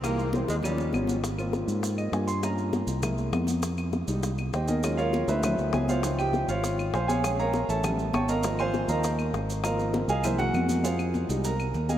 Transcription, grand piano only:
X:1
M:4/4
L:1/8
Q:1/4=200
K:Ebmix
V:1 name="Grand piano"
[=E,A,B,] z [E,A,C] z [F,G,D] z [F,G,D] z | [K:Ab] z4 z e a c' | b6 z2 | z6 [Gceg] [EABe]- |
[EABe] [FBdf]2 [_F_c=c_f]3 [Aa] [=Fcd=f]- | [Fcdf] [Gg]2 [Fcdf]3 [cfac'] [Adfa]- | [Adfa] [Bdfb]2 [=Ad_f=a]3 [^cga^c'] [Be=fb]- | [Befb] [cfac']2 [Befb]3 z2 |
[Befb]3 [Aefa] [=EBc=e] [_G_g]3 | [K:Fm] [FAcf]3 z [Bb]3 [Aefa] |]
V:2 name="Grand piano"
z8 | [K:Ab] z [B,CF]4- [B,CF] [B,CF] z | [B,DF]3 z [A,B,=E]3 z | z3 [G,A,E] z4 |
[_G,A,DF]4 [^F,=A,C=E]4 | [F,CE]3 z4 z | [A,CD] z3 [G,=B,^C] z3 | [F,B,C]3 [F,B,C] z4 |
[F,B,C]3 z [=E,^G,B,]4 | [K:Fm] z3 [G,A,E] z4 |]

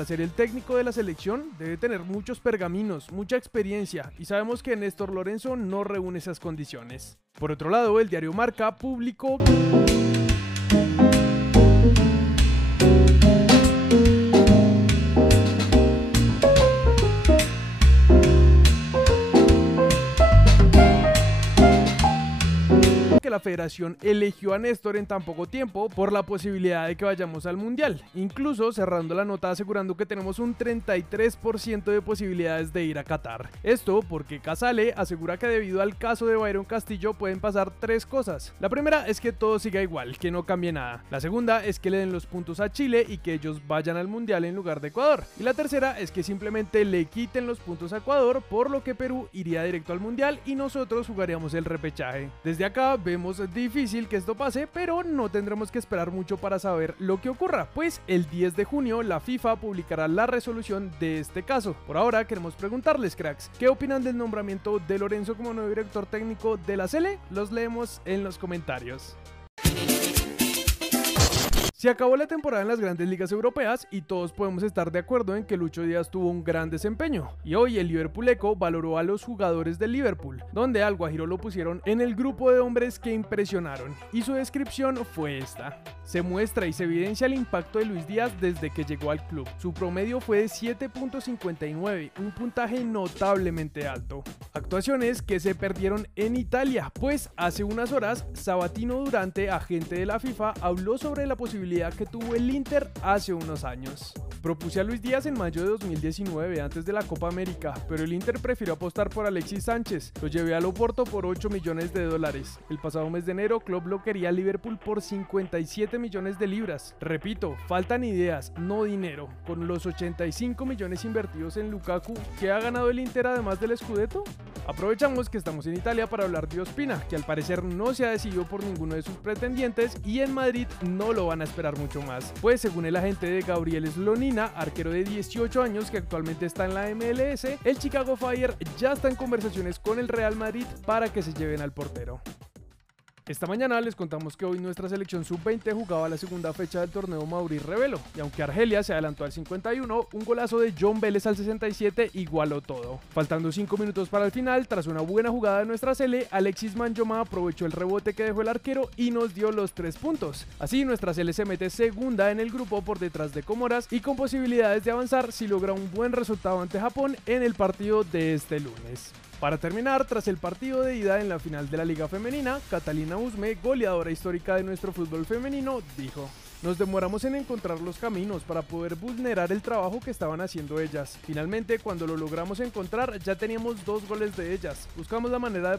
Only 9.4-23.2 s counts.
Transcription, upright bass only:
X:1
M:3/4
L:1/8
Q:"Swing" 1/4=144
K:Ab
V:1 name="Upright bass" clef=bass
C,2 B,,2 G,,2 | F,,2 C,,2 A,,,2 | E,,2 =B,,,2 D,,2 | E,,2 F,,2 G,,2 |
A,,2 E,,2 G,,2 | C,, z (3B,,, A,,, G,,, C,,2 | A,,, z B,,,2 C,,2 | D,,2 E,,2 F,,2 |
=E,,2 C,, z G,,,2 | F,,,2 A,,,2 C,,2 | E,,2 _F,,2 ^F,,2 |]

